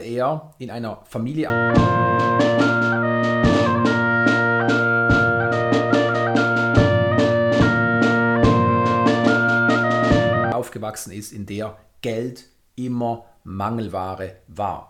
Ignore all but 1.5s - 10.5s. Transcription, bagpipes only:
Already playing: A#2 A#3 A#4
1.70 D5
1.77 C5
2.40 D5
2.61 F5
2.92 F5 G5
3.03 D#5
3.45 D5
3.66 C5
3.75 C5 D5
3.87 A#4
4.61 G5
4.69 F5
5.40 F5 G5
5.52 D#5
5.91 D5 F5
6.09 F5
6.14 D#5
6.27 G5
6.37 F5
6.77 D5
7.11 D#5
7.19 D5
7.62 A#4
8.36 D5
8.44 C5
9.07 D5
9.27 F5
9.69 D#5
9.75 F5
9.84 D#5
10.11 D5
10.33 D#5
10.44 G5

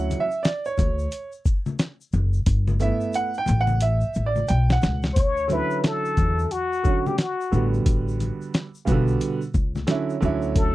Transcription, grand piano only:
Already playing: F#3 C#4 E4 F#5
0.20 E5
0.43 D5
0.66 C#5
2.80 A3 B3 E4 E5
3.15 F#5
3.38 G5
3.61 F#5
3.82 E5
4.26 D5
4.48 G5
4.72 F#5
5.48 D3 F#3 C#4
5.52 E4
6.83 D3 F#3 C#4
6.87 F#4
7.52 D3 G3 B3 F#4
8.85 C#3 G3 B3 F#4
8.92 D3
9.87 D3 F#3 C#4 E4
10.21 D3 F#3 C#4
10.25 E4

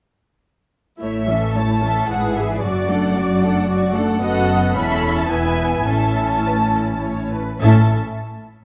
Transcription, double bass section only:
1.01 A1
2.10 G#1
2.64 F#1
4.22 F#1
4.75 E1
5.30 E1
5.87 A1
7.62 A1

